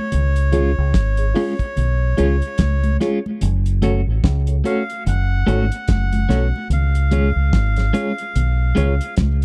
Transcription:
Already playing: melodica C#5
0.12 fingered electric bass C#2, closed hi-hat, low conga
0.36 closed hi-hat
0.52 clean electric guitar G#3 C#4 F4, reed electric piano F4 G#4 C#5, closed hi-hat, low conga
0.78 fingered electric bass C#2
0.94 fingered electric bass G#1, kick, snare, closed hi-hat
1.17 reed electric piano G#4 C#5, closed hi-hat
1.35 clean electric guitar G#3 C#4 F4, reed electric piano F4 G#4 C#5, open hi-hat
1.59 kick, closed hi-hat
1.77 fingered electric bass B1, closed hi-hat, low conga
2.17 fingered electric bass C#2, clean electric guitar G#3 C#4 F4, reed electric piano F4 G#4 C#5, closed hi-hat, low conga
2.42 closed hi-hat
2.58 fingered electric bass C#2, kick, snare, closed hi-hat, high conga
2.83 closed hi-hat, high conga
3.00 clean electric guitar G#3 C#4 F4, reed electric piano F4 G#4 C#5, snare, closed hi-hat
3.26 high conga
3.41 fingered electric bass F#1, closed hi-hat, low conga
3.66 closed hi-hat
3.82 clean electric guitar A3 C#4 F#4, reed electric piano F#4 A4 C#5, closed hi-hat, low conga
4.07 fingered electric bass A1
4.24 fingered electric bass C#2, kick, snare, closed hi-hat
4.47 reed electric piano A4 C#5, closed hi-hat
4.64 clean electric guitar A3 C#4 F#4, reed electric piano F#4 A4 C#5, melodica F5, closed hi-hat
4.90 closed hi-hat
5.06 fingered electric bass F#1, melodica F#5, closed hi-hat, low conga
5.46 fingered electric bass G#1, clean electric guitar A3 C#4 F#4, reed electric piano F#4 A4 C#5, closed hi-hat, low conga
5.72 closed hi-hat
5.88 fingered electric bass F#1, melodica F#5, kick, snare, closed hi-hat, high conga
6.13 closed hi-hat, high conga
6.29 fingered electric bass B1, clean electric guitar A3 C#4 F#4, reed electric piano F#4 A4 C#5, snare, closed hi-hat
6.56 high conga
6.70 fingered electric bass C#2, melodica F5, closed hi-hat, low conga
6.95 closed hi-hat
7.11 clean electric guitar G#3 C#4 F4, reed electric piano F4 G#4 C#5, closed hi-hat, low conga
7.36 fingered electric bass C#2
7.53 fingered electric bass G#1, kick, snare, closed hi-hat
7.76 reed electric piano G#4 C#5, snare, closed hi-hat
7.93 clean electric guitar G#3 C#4 F4, reed electric piano F4 G#4 C#5, closed hi-hat
8.18 closed hi-hat
8.36 fingered electric bass B1, closed hi-hat, low conga
8.75 fingered electric bass C#2, clean electric guitar G#3 C#4 F4, reed electric piano F4 G#4 C#5, closed hi-hat, low conga
9.01 closed hi-hat
9.17 fingered electric bass C#2, kick, snare, closed hi-hat, high conga

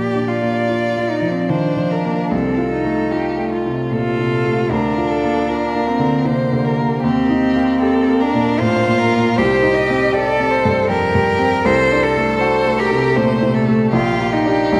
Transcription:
Already playing: grand piano A#2, cello G4, violin D5
0.15 grand piano D4
0.28 cello F4
0.42 grand piano A#3
0.69 grand piano F4
0.97 grand piano A#3
1.09 cello D#4
1.22 grand piano F3
1.31 cello C4
1.49 grand piano D#3, cello D4, violin C5
1.77 grand piano F3
1.91 violin A#4
2.05 grand piano A#3
2.31 grand piano C2, cello C4, violin A4
2.58 grand piano F4
2.72 cello D#4
2.84 grand piano A3
3.11 grand piano F4, violin G4
3.38 grand piano A3
3.52 violin F4
3.66 grand piano C3
3.91 grand piano A#2, cello F4, violin A4
4.19 grand piano C3
4.45 grand piano A3
4.70 grand piano D2, cello D4, violin A#4
4.97 grand piano F4
5.10 violin A4
5.24 grand piano A#3
5.48 grand piano F4, violin A#4
5.75 grand piano A#3
5.88 cello C4
5.99 grand piano D3
6.25 grand piano C3, cello A#3, violin C5
6.53 grand piano D3
6.64 violin A#4
6.79 grand piano A#3
7.03 grand piano D#2, cello C4, violin G4
7.29 grand piano D#4
7.56 grand piano A#3
7.81 grand piano G4, violin A4
8.08 grand piano A#3
8.20 cello D4, violin A#4
8.34 grand piano A#2
8.59 grand piano A2, cello F4, violin C5
8.87 grand piano A#2
8.98 violin A#4
9.14 grand piano A#3
9.36 grand piano C2, cello G4, violin C5
9.62 grand piano D#4
9.74 violin D#5
9.90 grand piano C4
10.12 grand piano G4, cello A4, violin D5
10.40 grand piano C4
10.51 violin C5
10.65 grand piano G2
10.88 grand piano F2, violin G4, cello A#4
11.15 grand piano G2
11.39 grand piano C4
11.63 grand piano C2, violin A4, cello C5
11.91 grand piano D4
12.03 cello A4
12.17 grand piano A3
12.39 grand piano F#4, violin C5
12.66 grand piano A3
12.78 cello G4, violin A#4
12.91 grand piano C3
13.16 grand piano A#2, cello A3, violin C5
13.42 grand piano C3
13.54 violin A4
13.67 grand piano A3
13.92 grand piano A#1, cello F4, violin G4
14.20 grand piano A#3
14.32 cello D#4
14.45 grand piano D4 G4
14.72 grand piano C2

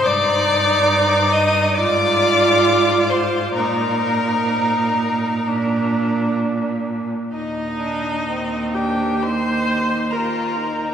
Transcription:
0.04 cello G2, viola D#4, violin D5 D6
1.32 violin D#5 D#6
1.75 cello G#2, viola F4, violin D5 D6
3.09 violin C5 C6
3.53 cello A#2, viola D#4, violin A#4 A#5
5.47 cello A#2, viola D4
7.32 cello D#2, viola D#4, violin D#4 D#5
7.80 violin D4
8.29 violin C4
8.74 violin D4 G5, viola G4
9.23 violin D#4 C6, viola C5
10.11 violin F4 A#5, viola A#4
10.56 violin D#4

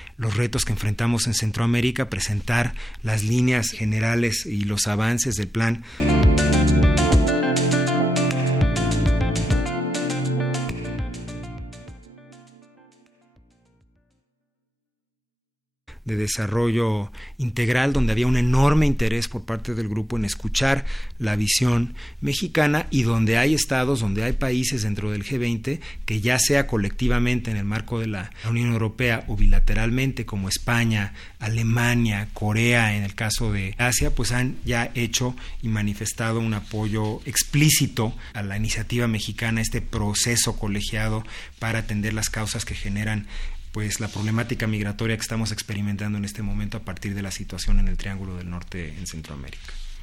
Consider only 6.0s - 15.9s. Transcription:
Already playing: fretless electric bass D2, ambient pad C3 F3 D4 A4, tine electric piano C4 D4 F4 A4 E5
6.09 clean electric guitar F4, shaker
6.23 kick
6.38 clean electric guitar D4, open hi-hat, shaker
6.53 clean electric guitar C4, open hi-hat, shaker
6.68 shaker
6.83 clean electric guitar D4, kick
6.97 clean electric guitar F4, open hi-hat, shaker
7.10 fretless electric bass D2, tine electric piano C4 D4 F4 A4 E5, kick, open hi-hat, shaker
7.27 clean electric guitar D4, shaker
7.43 clean electric guitar C4
7.56 open hi-hat, shaker
7.71 clean electric guitar D4, open hi-hat, shaker
7.87 clean electric guitar F4, shaker
8.00 tine electric piano C4 D4 F4 A4 E5
8.16 clean electric guitar D4, open hi-hat, shaker
8.31 clean electric guitar C4, finger snap, open hi-hat, shaker
8.47 shaker
8.61 fretless electric bass A1, clean electric guitar D4, kick
8.76 clean electric guitar F4, open hi-hat, shaker
8.91 open hi-hat, shaker
9.06 clean electric guitar D4, kick, shaker
9.21 clean electric guitar C4, kick
9.36 open hi-hat, shaker
9.47 fretless electric bass A#1, tine electric piano A#3 C4 D4 F4 A4, ambient pad A#3, clean electric guitar D4, kick, open hi-hat, shaker
9.66 clean electric guitar F4, shaker
9.95 clean electric guitar D4, open hi-hat, shaker
10.10 clean electric guitar C4, open hi-hat, shaker
10.25 shaker
10.37 tine electric piano A#3 C4 D4 F4 A4, clean electric guitar D4
10.54 clean electric guitar F4, open hi-hat, shaker
10.69 fretless electric bass A#1, finger snap, open hi-hat, shaker
10.84 clean electric guitar D4, shaker
10.99 clean electric guitar C4, kick
11.14 open hi-hat, shaker
11.28 clean electric guitar D4, open hi-hat, shaker
11.43 clean electric guitar F4, shaker
11.58 kick
11.73 clean electric guitar D4, open hi-hat, shaker
11.86 fretless electric bass A#1, tine electric piano A#3 C4 D4 F4 A4, clean electric guitar C4, kick, open hi-hat, shaker
12.03 shaker
12.18 clean electric guitar D4
12.32 clean electric guitar F4, open hi-hat, shaker
12.47 open hi-hat, shaker
12.62 clean electric guitar D4, shaker
12.75 tine electric piano A#3 C4 D4 F4 A5, clean electric guitar C4
12.92 open hi-hat, shaker
13.06 clean electric guitar D4, finger snap, open hi-hat, shaker
13.21 clean electric guitar F4, shaker
13.36 fretless electric bass A#1, kick
13.51 clean electric guitar C4, open hi-hat, shaker
13.65 clean electric guitar A#4, open hi-hat, shaker
13.81 kick, shaker
13.96 clean electric guitar D4, kick
14.10 clean electric guitar C4, open hi-hat, shaker

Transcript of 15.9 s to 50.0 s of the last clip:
de desarrollo integral, donde había un enorme interés por parte del grupo en escuchar la visión mexicana y donde hay estados, donde hay países dentro del G20 que ya sea colectivamente en el marco de la Unión Europea o bilateralmente como España, Alemania, Corea, en el caso de Asia, pues han ya hecho y manifestado un apoyo explícito a la iniciativa mexicana, este proceso colegiado para atender las causas que generan pues la problemática migratoria que estamos experimentando en este momento a partir de la situación en el Triángulo del Norte en Centroamérica.